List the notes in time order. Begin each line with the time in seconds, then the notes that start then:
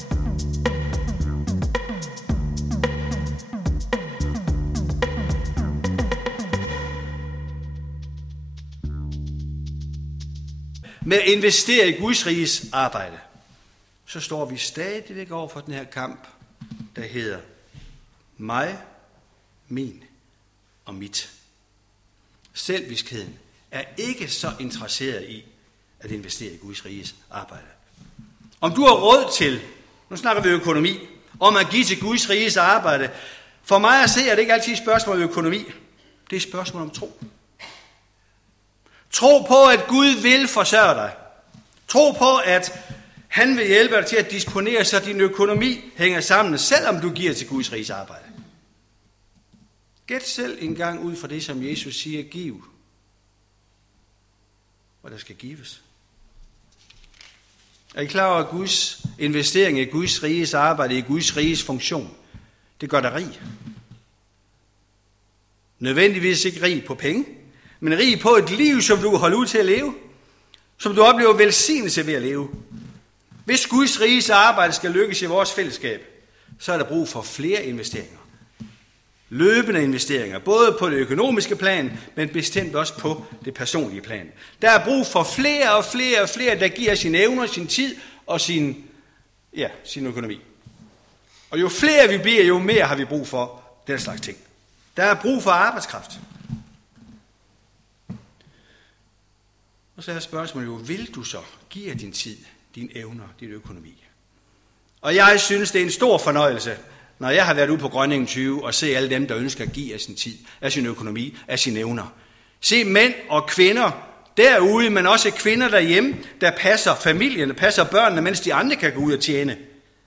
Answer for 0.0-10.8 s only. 0.11 D2, kick, shaker
0.26 mid tom
0.39 shaker
0.53 shaker
0.66 cross-stick, mid tom, shaker
0.93 kick, shaker
1.07 mid tom, shaker
1.20 D2, shaker
1.47 F#2, mid tom, shaker
1.62 kick, shaker
1.75 cross-stick, shaker
1.89 cross-stick, mid tom
2.02 shaker
2.17 shaker
2.29 D2, kick, mid tom, shaker
2.57 shaker
2.71 mid tom, shaker
2.84 cross-stick, shaker
3.11 mid tom, shaker
3.26 shaker
3.39 shaker
3.53 mid tom
3.66 D2, kick, shaker
3.80 shaker
3.93 cross-stick, mid tom, shaker
4.20 D2, shaker
4.35 mid tom, shaker
4.48 D2, kick, shaker
4.75 mid tom, shaker
4.89 kick, shaker
5.02 cross-stick, shaker
5.17 mid tom
5.29 kick, shaker
5.45 shaker
5.57 D2, mid tom, shaker
5.84 F#2, cross-stick, shaker
5.98 kick, cross-stick, mid tom, shaker
6.12 cross-stick, shaker
6.26 cross-stick
6.39 mid tom, shaker
6.53 G2, cross-stick, shaker
6.65 D2, shaker
6.94 shaker
7.08 shaker
7.21 shaker
7.48 shaker
7.63 shaker
7.75 shaker
8.03 shaker
8.17 shaker
8.30 shaker
8.57 shaker
8.72 shaker
8.84 D2, shaker
9.12 shaker
9.27 shaker
9.39 shaker
9.66 shaker
9.81 shaker
9.93 shaker
10.21 shaker
10.35 shaker
10.48 shaker
10.75 shaker